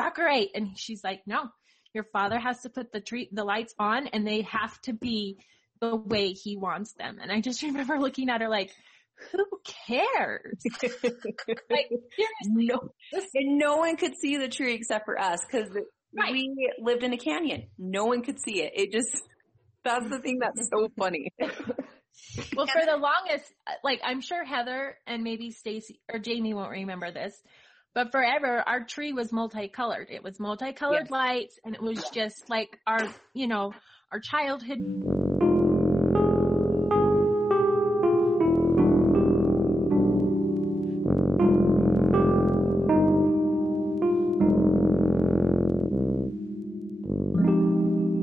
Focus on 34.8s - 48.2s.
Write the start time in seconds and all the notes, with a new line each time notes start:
Already playing: F#3 G3 D4
35.04 F#1
35.41 F1 G#3 D#4 F4 G4
36.15 G#4
36.91 G1 G#4
37.51 G4
38.03 F4
38.40 E1 E4
38.78 E3 G3 D4 F#4
39.15 G4
39.91 B1 G3 D4 F#4
41.04 F#1
41.40 F1 G3 G#3 D#4 F4
42.14 G4
42.89 G1 D#4
44.02 F4
44.40 F1 G3 G#3 D#4
45.91 C2
47.04 G1
47.35 F3 G#3
47.41 C4 D#4
47.48 G4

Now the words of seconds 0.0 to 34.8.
decorate. And she's like, no, your father has to put the tree, the lights on and they have to be the way he wants them. And I just remember looking at her like, who cares? like seriously, No, and no one could see the tree except for us because Right. we lived in a canyon. No one could see it. It just, that's the thing that's so funny. Well, for the longest, like I'm sure Heather and maybe Stacy or Jamie won't remember this, but forever our tree was multicolored. It was multicolored Yes. lights and it was just like our, you know, our childhood